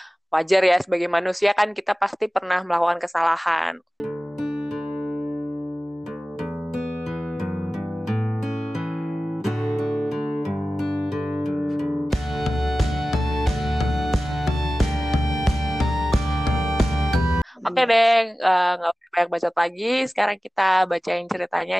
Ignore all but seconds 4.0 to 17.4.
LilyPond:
<<
  \new Staff \with { instrumentName = "Glockenspiel" } { \time 4/4 \key d \major \tempo 4 = 89 r1 | r1 | r1 | r1 |
r2 d'''4. g'''8 | }
  \new Staff \with { instrumentName = "Fiddle" } { \time 4/4 \key d \major r1 | r1 | r1 | fis''4. a''8 fis''4. a''8 |
g''4. bes''8 g''4. b''8 | }
  \new Staff \with { instrumentName = "Twelve-string acoustic guitar" } { \time 4/4 \key d \major r1 | r1 | r1 | <d a d' fis'>4 <d a d' fis'>8 <a d' fis'>8 <d a d' fis'>4 <d a d' fis'>4 |
<d bes d' g'>4 <d bes d' g'>8 <bes d' g'>8 <d bes d' g'>4 <d bes d' g'>8 <e, b, e g b e'>8 | }
  \new Staff \with { instrumentName = "Steel-string acoustic guitar" } { \clef bass \time 4/4 \key d \major << { r8 d'2. r8 | b2~ b8 cis'4. | <d a d' fis'>8 d'4 r8 d'2 | <d a d' fis'>8 a8 d'8 a8 d'8 a4 fis'8 |
d'8 bes8 d'8 bes8 d'8 bes4 <e g b g'>8 | } \\ { <d, d>4 d2 d,8 e,8~ | e,8 e8 fis,8 g,8 a,4 e4 | a,4 d8 g,4 d8 fis,8 e,8 | d,4 d4 a,4 r4 |
d,4 d4 d,4 d8 e,8 | } >> }
  \new Staff \with { instrumentName = "Fingered electric bass" } { \clef bass \time 4/4 \key d \major r1 | r1 | r1 | d,4 d,8 r8 d,4 d4 |
d,16 r16 d,8 d,4 d,4 d,8 e,8 | }
  \new DrumStaff \with { instrumentName = "Drums" } \drummode { \time 4/4 r4 r4 r4 r4 | r4 r4 r4 r4 | r4 r4 r4 r4 | <bd sn tomfh>8 tomfh8 <bd sn tomfh>8 tomfh8 <bd sn tomfh>8 tomfh8 <bd sn tomfh>8 tomfh8 |
<bd sn tomfh>8 tomfh8 <bd sn tomfh>8 tomfh8 <bd sn tomfh>8 tomfh8 <bd sn tomfh>8 tomfh8 | }
>>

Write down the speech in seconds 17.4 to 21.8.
Oke deh, eh, nggak usah banyak bacot lagi. Sekarang kita bacain ceritanya.